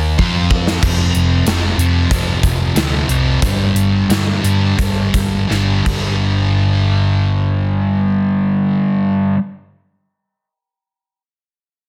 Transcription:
0.00 0.14 D#2 loud
0.00 0.17 D#3 medium
0.00 0.17 A#3 medium
0.00 0.18 D#4 loud
0.18 0.78 F2 medium
0.18 0.81 F3 medium
0.18 0.81 C4 loud
0.18 0.81 F4 loud
0.18 kick medium
0.51 kick medium
0.67 snare medium
0.83 1.09 F1 medium
0.83 1.46 F2 loud
0.83 1.46 C3 medium
0.83 1.46 F3 loud
0.83 kick loud
0.83 crash medium
1.15 1.41 F1 medium
1.15 closed hi-hat medium
1.47 1.73 F1 medium
1.47 1.77 F2 medium
1.47 1.78 C3 medium
1.47 1.78 F3 medium
1.47 snare loud
1.47 closed hi-hat medium
1.78 2.04 F2 medium
1.78 2.10 F2 medium
1.78 2.11 C3 medium
1.78 2.11 F3 medium
1.78 closed hi-hat medium
2.11 2.37 F1 medium
2.11 2.75 F2 medium
2.11 2.75 C3 medium
2.11 2.76 F3 loud
2.11 kick loud
2.11 closed hi-hat medium
2.43 2.70 F1 medium
2.43 kick medium
2.43 closed hi-hat medium
2.75 3.02 D2 medium
2.75 3.08 F2 medium
2.75 3.09 C3 medium
2.75 3.09 F3 medium
2.75 snare loud
2.75 closed hi-hat medium
3.09 3.36 C2 medium
3.09 3.40 F2 medium
3.09 3.40 C3 medium
3.09 3.40 F3 medium
3.09 closed hi-hat medium
3.42 3.70 G1 medium
3.42 4.09 G2 medium
3.42 4.09 D3 medium
3.42 4.09 G3 loud
3.42 kick loud
3.42 closed hi-hat medium
3.74 4.03 G1 medium
3.74 closed hi-hat medium
4.09 4.37 G2 medium
4.09 4.42 G2 medium
4.09 4.42 D3 medium
4.09 4.43 G3 medium
4.09 snare loud
4.09 closed hi-hat medium
4.43 4.77 G2 medium
4.43 4.72 G2 medium
4.43 4.77 D3 medium
4.43 4.77 G3 medium
4.43 closed hi-hat medium
4.78 5.08 G1 medium
4.78 5.47 G2 medium
4.78 5.48 D3 loud
4.78 5.48 G3 loud
4.78 kick loud
4.78 closed hi-hat medium
5.14 5.44 G1 medium
5.14 kick medium
5.14 closed hi-hat medium
5.48 5.80 G1 medium
5.48 5.84 G2 medium
5.48 5.85 D3 medium
5.48 5.86 G3 medium
5.48 snare soft
5.85 9.07 G1 medium
5.85 9.35 G2 medium
5.85 9.37 D3 medium
5.85 9.38 G3 medium
5.85 kick medium
5.85 crash medium

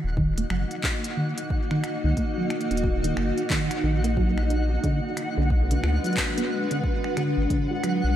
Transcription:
0.00 4.80 A#3 medium
0.00 4.80 D#4 medium
0.00 4.80 F#4 medium
0.00 4.80 D#5 medium
0.00 8.16 F#5 medium
0.04 0.45 D#1 loud
0.17 0.34 D#3 medium
0.17 kick loud
0.38 0.48 A#3 medium
0.38 closed hi-hat medium
0.50 0.65 F#1 medium
0.50 0.70 F#3 medium
0.50 finger snap medium
0.71 closed hi-hat medium
0.84 1.06 D#4 medium
0.84 kick loud
0.84 clap loud
1.04 1.15 A#3 medium
1.04 closed hi-hat medium
1.17 1.34 D#3 medium
1.38 closed hi-hat medium
1.50 kick loud
1.71 1.83 D#3 medium
1.71 finger snap soft
1.84 finger snap medium
1.84 closed hi-hat soft
2.04 2.13 C#2 medium
2.04 2.15 D#3 medium
2.17 2.34 A#3 medium
2.17 kick loud
2.17 closed hi-hat medium
2.38 2.50 F#3 medium
2.50 finger snap medium
2.50 closed hi-hat soft
2.61 closed hi-hat soft
2.71 3.11 D#1 medium
2.71 2.85 D#4 medium
2.71 closed hi-hat medium
2.77 closed hi-hat medium
2.84 3.00 A#3 medium
2.84 kick loud
3.04 3.15 D#3 medium
3.04 closed hi-hat medium
3.17 3.32 F#1 medium
3.17 finger snap medium
3.38 closed hi-hat medium
3.50 3.70 D#3 loud
3.50 kick loud
3.50 clap loud
3.71 finger snap soft
3.71 closed hi-hat medium
3.84 4.78 A#1 medium
3.84 4.00 D#3 medium
4.04 4.15 A#3 medium
4.04 closed hi-hat medium
4.17 4.37 F#3 medium
4.17 kick loud
4.38 finger snap soft
4.50 4.72 D#4 medium
4.50 closed hi-hat medium
4.71 4.81 A#3 medium
4.84 5.00 D3 medium
4.84 8.16 G#3 medium
4.84 8.16 D4 medium
4.84 8.16 F#4 medium
4.84 8.16 B4 medium
4.84 kick loud
4.84 closed hi-hat medium
5.17 finger snap soft
5.17 closed hi-hat medium
5.38 5.78 B1 medium
5.38 5.50 D3 loud
5.50 kick loud
5.71 5.81 D3 medium
5.71 closed hi-hat medium
5.84 5.99 D2 medium
5.84 6.00 F#4 medium
5.84 finger snap medium
6.04 6.16 F#3 medium
6.04 closed hi-hat soft
6.06 closed hi-hat soft
6.13 closed hi-hat soft
6.17 kick loud
6.17 clap loud
6.17 closed hi-hat soft
6.24 closed hi-hat soft
6.28 closed hi-hat soft
6.37 6.52 B3 medium
6.37 closed hi-hat medium
6.50 6.67 G#3 medium
6.71 6.81 D3 medium
6.71 closed hi-hat medium
6.84 kick loud
7.04 finger snap soft
7.17 7.37 D3 loud
7.17 finger snap soft
7.17 closed hi-hat soft
7.38 7.47 G#1 medium
7.50 7.67 D3 medium
7.50 kick loud
7.50 closed hi-hat medium
7.71 7.81 F#4 medium
7.84 8.03 F#3 medium
7.84 finger snap soft
7.84 closed hi-hat medium
8.04 8.16 B1 loud

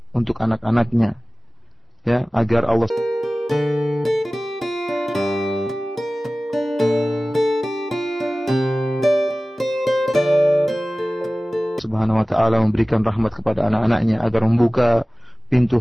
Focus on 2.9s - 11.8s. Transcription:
2.90 3.22 G4 medium
2.90 3.49 A#4 medium
2.97 muted steel-string acoustic guitar stroke medium
3.23 3.47 G4 medium
3.49 4.05 D3 medium
3.49 4.04 A4 loud
4.05 4.24 A4 loud
4.05 muted steel-string acoustic guitar stroke medium
4.25 4.32 F4 medium
4.33 4.60 G4 medium
4.61 5.07 F4 medium
4.61 muted steel-string acoustic guitar stroke medium
4.88 6.53 D4 medium
5.08 5.15 F4 medium
5.15 5.68 G2 medium
5.15 5.97 G4 loud
5.69 muted steel-string acoustic guitar stroke medium
5.97 6.79 A#4 loud
6.24 muted steel-string acoustic guitar stroke medium
6.53 8.20 D4 soft
6.79 7.33 A#2 medium
6.79 7.33 A4 loud
7.34 7.63 A4 loud
7.34 muted steel-string acoustic guitar stroke medium
7.63 7.91 G4 medium
7.91 8.47 F4 medium
7.91 muted steel-string acoustic guitar stroke medium
8.20 8.51 D4 medium
8.47 9.01 C3 medium
8.47 9.29 G4 loud
9.02 9.59 D5 loud
9.02 muted steel-string acoustic guitar stroke medium
9.30 10.10 G4 soft
9.58 9.85 C5 loud
9.58 muted steel-string acoustic guitar stroke medium
9.87 10.07 C5 loud
10.08 10.14 C5 medium
10.13 10.68 D3 medium
10.13 11.78 F3 medium
10.13 11.75 F4 medium
10.13 10.98 A4 medium
10.13 10.67 D5 loud
10.68 11.78 C5 loud
10.68 muted steel-string acoustic guitar stroke medium
10.98 11.52 A4 soft
11.24 muted steel-string acoustic guitar stroke medium
11.53 11.79 A4 medium

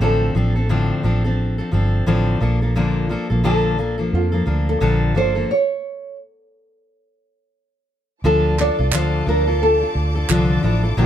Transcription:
0.00 0.29 A1 loud
0.00 0.35 A2 medium
0.00 0.35 D3 medium
0.00 0.33 F3 medium
0.00 0.35 C4 medium
0.00 0.35 D4 medium
0.00 0.36 A4 medium
0.00 0.67 A4 medium
0.35 0.92 A1 medium
0.35 0.56 F3 medium
0.35 0.56 C4 medium
0.35 0.55 D4 medium
0.35 0.54 A4 medium
0.56 0.69 F3 soft
0.56 0.69 C4 soft
0.56 0.69 D4 soft
0.56 0.70 A4 soft
0.69 1.04 A2 medium
0.69 1.04 D3 medium
0.69 1.02 F3 medium
0.69 1.03 C4 medium
0.69 1.04 D4 medium
0.69 1.05 A4 medium
1.03 1.60 A1 medium
1.03 1.24 F3 medium
1.03 1.25 C4 medium
1.03 1.24 D4 medium
1.03 1.23 A4 medium
1.24 1.60 F3 soft
1.24 1.59 C4 medium
1.24 1.58 D4 medium
1.24 1.57 A4 medium
1.58 1.70 F3 soft
1.58 1.72 C4 soft
1.58 1.72 D4 soft
1.58 1.72 A4 soft
1.72 2.01 G1 medium
1.72 2.06 F3 medium
1.72 2.06 C4 medium
1.72 2.07 D4 medium
1.72 2.07 A4 medium
2.06 2.35 A1 medium
2.06 2.41 A2 medium
2.06 2.41 D3 medium
2.06 2.39 F3 medium
2.06 2.41 C4 medium
2.06 2.41 D4 medium
2.06 2.42 A4 medium
2.41 3.15 A#1 medium
2.41 2.62 F3 medium
2.41 2.62 A#3 medium
2.41 2.61 D4 medium
2.41 2.60 A4 medium
2.62 2.75 F3 soft
2.62 2.75 A#3 soft
2.62 2.76 D4 soft
2.62 2.76 A4 soft
2.75 3.10 A#2 medium
2.75 3.10 D3 medium
2.75 3.08 F3 medium
2.75 3.09 A#3 medium
2.75 3.10 D4 medium
2.75 3.47 F4 medium
2.75 3.11 A4 medium
3.09 3.30 F3 medium
3.09 3.30 A#3 medium
3.09 3.30 D4 medium
3.09 3.29 A4 medium
3.30 4.09 A#1 medium
3.30 3.43 F3 soft
3.30 3.44 A#3 soft
3.30 3.44 D4 soft
3.30 3.44 A4 medium
3.44 3.78 A#2 medium
3.44 3.79 D3 medium
3.44 3.76 F3 medium
3.44 3.77 A#3 medium
3.44 3.78 D4 medium
3.44 4.09 A4 medium
3.44 3.79 A4 medium
3.78 3.99 F3 soft
3.78 3.98 A#3 medium
3.78 3.98 D4 medium
3.78 3.97 A4 medium
3.98 4.33 F3 soft
3.98 4.32 A#3 soft
3.98 4.32 D4 medium
3.98 4.31 A4 soft
4.13 4.41 F2 medium
4.13 4.70 F4 medium
4.32 4.44 F3 soft
4.32 4.45 A#3 soft
4.32 4.46 D4 soft
4.32 4.47 A4 soft
4.46 4.75 D2 medium
4.46 4.80 F3 medium
4.46 4.80 A#3 medium
4.46 4.81 D4 medium
4.46 4.81 A4 medium
4.69 5.17 A4 medium
4.80 5.16 A#1 medium
4.80 5.15 A#2 medium
4.80 5.16 D3 medium
4.80 5.14 F3 medium
4.80 5.15 A#3 medium
4.80 5.15 D4 medium
4.80 5.16 A4 medium
5.15 5.44 G1 medium
5.15 5.36 F3 medium
5.15 5.36 A#3 medium
5.15 5.35 D4 medium
5.15 5.34 A4 medium
5.15 5.50 C5 loud
5.35 5.51 F3 soft
5.35 5.50 A#3 soft
5.35 5.50 D4 soft
5.35 5.49 A4 soft
5.51 6.15 C#5 medium
8.24 8.69 D2 loud
8.24 8.59 D3 medium
8.24 10.95 F3 medium
8.24 8.57 F3 medium
8.24 8.58 D4 medium
8.24 8.58 F4 medium
8.24 8.57 A4 medium
8.24 8.59 A4 medium
8.24 10.95 D5 medium
8.24 10.95 A5 medium
8.24 11.05 D6 medium
8.58 8.79 F3 medium
8.58 8.79 D4 medium
8.58 8.78 F4 medium
8.58 8.77 A4 medium
8.58 8.95 D5 loud
8.58 clap medium
8.78 8.91 C2 medium
8.78 8.92 D4 soft
8.78 8.93 F4 soft
8.78 8.93 A4 soft
8.92 9.21 D2 medium
8.92 9.27 D3 medium
8.92 9.25 F3 medium
8.92 9.26 D4 medium
8.92 9.27 F4 medium
8.92 9.27 A4 medium
8.92 9.28 C5 loud
8.92 clap medium
9.26 9.83 D2 medium
9.26 9.47 F3 medium
9.26 9.48 D4 medium
9.26 9.47 F4 medium
9.26 9.46 A4 medium
9.26 9.62 A#4 loud
9.47 9.82 D4 soft
9.47 9.81 F4 soft
9.47 9.80 A4 soft
9.63 10.33 A4 medium
9.81 10.16 D4 soft
9.81 10.15 F4 soft
9.81 10.14 A4 soft
9.95 10.23 D2 medium
10.15 10.29 D4 soft
10.15 10.29 F4 soft
10.15 10.29 A4 medium
10.29 10.58 C2 medium
10.29 10.64 D3 medium
10.29 10.61 F3 medium
10.29 10.62 D4 medium
10.29 10.62 F4 medium
10.29 10.63 F4 medium
10.29 10.64 A4 medium
10.29 clap medium
10.63 10.92 A1 medium
10.63 10.84 F3 medium
10.63 10.84 D4 medium
10.63 10.99 E4 medium
10.63 10.83 F4 medium
10.63 10.82 A4 medium
10.83 10.97 D4 soft
10.83 10.98 F4 soft
10.83 10.97 A4 medium
10.97 11.05 A#1 loud
10.97 11.05 A#2 medium
10.97 11.05 D3 medium
10.97 11.05 F3 medium
10.97 11.05 A#3 medium
10.97 11.05 D4 medium
10.97 11.05 F4 medium
10.97 11.05 G4 medium
10.97 11.05 A#4 medium
10.97 11.05 G5 medium

